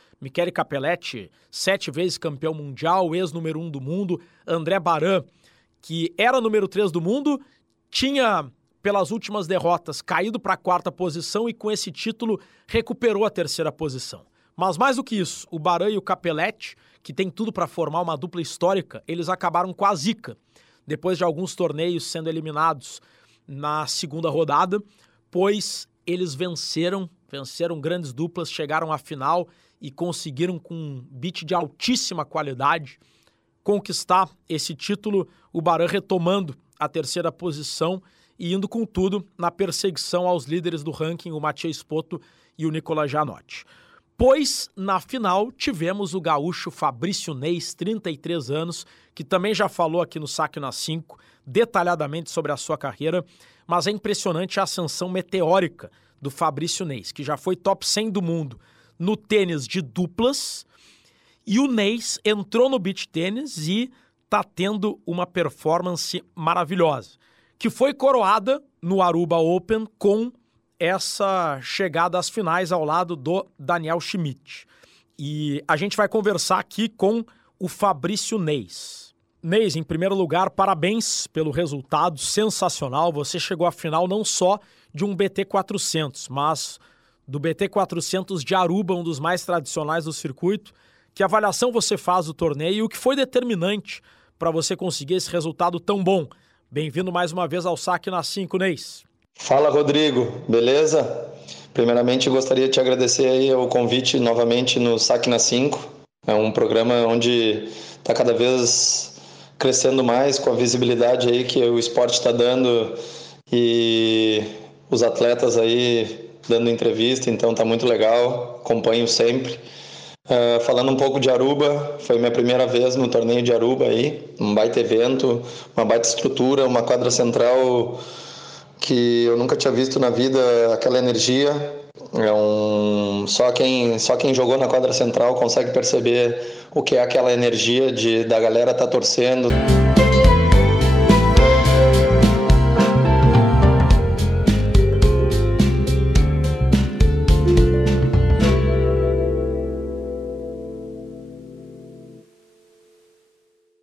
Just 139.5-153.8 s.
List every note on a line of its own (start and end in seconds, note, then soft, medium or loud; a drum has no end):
139.50 141.35 C3 loud
139.50 139.66 A3 medium
139.50 140.02 A3 loud
139.50 139.95 C4 medium
139.50 140.03 E4 loud
139.50 140.24 E4 medium
139.50 140.03 G4 loud
139.50 141.33 A4 medium
139.50 140.04 C5 loud
139.50 141.39 E5 medium
139.50 143.87 E5 medium
139.50 143.87 G5 medium
139.67 139.91 C2 loud
139.67 139.96 G3 medium
139.67 closed hi-hat medium
139.96 140.19 C2 loud
139.96 140.12 G3 medium
139.96 140.24 C5 loud
139.96 snare loud
139.96 closed hi-hat medium
140.12 141.07 A3 medium
140.24 140.47 E2 loud
140.24 140.81 E4 medium
140.24 140.52 B4 loud
140.24 kick loud
140.24 closed hi-hat medium
140.51 140.75 G1 loud
140.51 141.91 G3 medium
140.51 141.31 A3 medium
140.51 140.60 D#4 medium
140.51 141.32 G4 medium
140.51 141.10 A4 loud
140.51 141.32 B4 medium
140.51 kick loud
140.51 closed hi-hat medium
140.58 141.34 E4 medium
140.81 141.03 C2 medium
140.81 141.65 E4 medium
140.81 closed hi-hat medium
141.08 141.32 A1 loud
141.08 141.43 A3 medium
141.08 141.38 B4 loud
141.08 snare loud
141.08 closed hi-hat medium
141.35 141.60 C2 medium
141.35 141.63 C3 medium
141.35 142.27 A#3 medium
141.35 142.28 E4 medium
141.35 142.28 G4 medium
141.35 143.88 A#4 medium
141.35 142.29 C5 medium
141.35 143.31 C5 loud
141.35 kick loud
141.35 crash medium
141.64 142.01 C2 loud
141.64 143.90 C3 medium
141.64 142.47 E4 medium
141.64 closed hi-hat medium
141.92 142.77 G3 medium
141.92 closed hi-hat medium
142.10 142.33 A#1 medium
142.21 143.32 A#3 medium
142.21 snare loud
142.21 closed hi-hat medium
142.48 142.72 C2 loud
142.48 143.04 E4 medium
142.48 kick loud
142.48 closed hi-hat medium
142.75 143.61 G3 medium
142.75 143.56 A#3 medium
142.75 143.56 E4 medium
142.75 143.56 G4 medium
142.75 143.57 C5 medium
142.75 snare medium
142.95 143.04 C3 medium
143.05 143.20 C2 medium
143.05 143.97 E4 medium
143.05 143.32 A5 medium
143.23 143.33 C2 loud
143.23 high tom medium
143.33 143.97 A#3 medium
143.33 143.60 G5 medium
143.33 muted fingered electric bass stroke soft
143.33 mid tom loud
143.52 143.61 C2 medium
143.62 143.85 C3 loud
143.62 144.20 G3 medium
143.62 143.88 D5 medium
143.62 floor tom loud
143.80 floor tom medium
143.90 144.13 F1 loud
143.90 146.16 F2 medium
143.90 kick medium
143.90 closed hi-hat medium
144.17 144.41 F1 medium
144.17 146.22 G#3 medium
144.17 closed hi-hat medium
144.46 144.69 G#1 medium
144.46 145.30 C4 medium
144.46 snare loud
144.46 closed hi-hat medium
144.74 144.97 G1 medium
144.74 145.57 G4 soft
144.74 kick medium
144.74 closed hi-hat medium
144.93 145.03 C5 medium
145.02 145.25 C2 medium
145.02 147.28 F3 medium
145.02 145.19 G#4 medium
145.02 kick medium
145.02 closed hi-hat medium
145.19 146.00 G4 medium
145.30 145.54 G#1 medium
145.30 145.86 C4 medium
145.30 closed hi-hat medium
145.58 145.82 C2 medium
145.58 146.22 G4 medium
145.58 snare loud
145.58 closed hi-hat medium
145.87 146.10 C2 medium
145.87 146.44 C4 medium
145.87 closed hi-hat medium
146.15 146.52 D2 medium
146.15 148.40 D3 medium
146.15 kick loud
146.15 closed hi-hat medium
146.44 148.44 C4 soft
146.44 closed hi-hat medium
146.61 146.83 C2 medium
146.72 147.56 D4 medium
146.72 snare loud
146.72 closed hi-hat medium
147.00 147.23 D2 medium
147.00 147.86 A4 medium
147.00 kick medium
147.00 closed hi-hat medium
147.28 147.59 D2 medium
147.28 148.42 F3 medium
147.28 kick medium
147.28 closed hi-hat medium
147.46 147.56 F4 medium
147.46 snare soft
147.57 148.02 C2 medium
147.57 148.13 D4 medium
147.57 147.73 A4 medium
147.57 kick medium
147.57 closed hi-hat medium
147.74 148.38 D5 medium
147.86 148.47 A4 medium
147.86 snare soft
148.02 high tom medium
148.13 148.36 B1 medium
148.13 148.46 D4 medium
148.13 mid tom medium
148.30 floor tom medium
148.40 152.13 C2 medium
148.40 152.16 C3 medium
148.40 152.17 E3 medium
148.40 snare medium
148.44 152.18 A3 medium
148.44 152.19 E4 medium
148.44 152.20 G4 medium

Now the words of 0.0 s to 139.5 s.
Michele Capelletti, sete vezes campeão mundial, ex-número um do mundo, André Baran, que era número três do mundo, tinha pelas últimas derrotas, caído para a quarta posição e com esse título recuperou a terceira posição. Mas mais do que isso, o Baran e o Capelete, que tem tudo para formar uma dupla histórica, eles acabaram com a zica, depois de alguns torneios sendo eliminados na segunda rodada, pois eles venceram, venceram grandes duplas, chegaram à final e conseguiram com um beat de altíssima qualidade conquistar esse título, o Baran retomando a terceira posição e indo com tudo na perseguição aos líderes do ranking, o Matias Spoto e o Nicolas Janotti. Pois na final tivemos o gaúcho Fabrício Neis, 33 anos, que também já falou aqui no Saque na 5 detalhadamente sobre a sua carreira, mas é impressionante a ascensão meteórica do Fabrício Neis, que já foi top 100 do mundo no tênis de duplas, e o Neis entrou no beach tênis e está tendo uma performance maravilhosa que foi coroada no Aruba Open com essa chegada às finais ao lado do Daniel Schmidt. E a gente vai conversar aqui com o Fabrício Neis. Neis, em primeiro lugar, parabéns pelo resultado sensacional. Você chegou à final não só de um BT 400, mas do BT 400 de Aruba, um dos mais tradicionais do circuito. Que avaliação você faz do torneio e o que foi determinante para você conseguir esse resultado tão bom? Bem-vindo mais uma vez ao Saque na 5, Neis. Fala, Rodrigo. Beleza? Primeiramente, gostaria de te agradecer aí o convite novamente no Saque na 5. É um programa onde está cada vez crescendo mais com a visibilidade aí que o esporte está dando e os atletas aí dando entrevista, então tá muito legal. Acompanho sempre. Uh, falando um pouco de Aruba, foi minha primeira vez no torneio de Aruba aí, um baita evento, uma baita estrutura, uma quadra central que eu nunca tinha visto na vida, aquela energia. É um só quem só quem jogou na quadra central consegue perceber o que é aquela energia de da galera tá torcendo,